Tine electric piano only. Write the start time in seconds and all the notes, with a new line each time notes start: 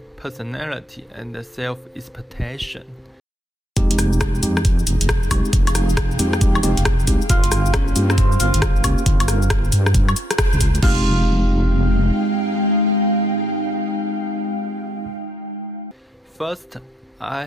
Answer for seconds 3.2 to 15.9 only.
3.77 G#3 C4 D#4 G4
4.43 G#3 C4 D#4 G4
5.31 G#3 C4 D#4 G4
6.19 G#3 C4 D#4 G4
6.41 G#3 C4 D#4 G4
6.63 G#3 C4 D#4 G4
7.07 G#3 C4 D#4 G4
7.96 A#3 C#4 F4 G4
8.84 A#3 C#4 F4 G4
10.83 G#3 C4 D#4 G4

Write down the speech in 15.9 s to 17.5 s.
First, I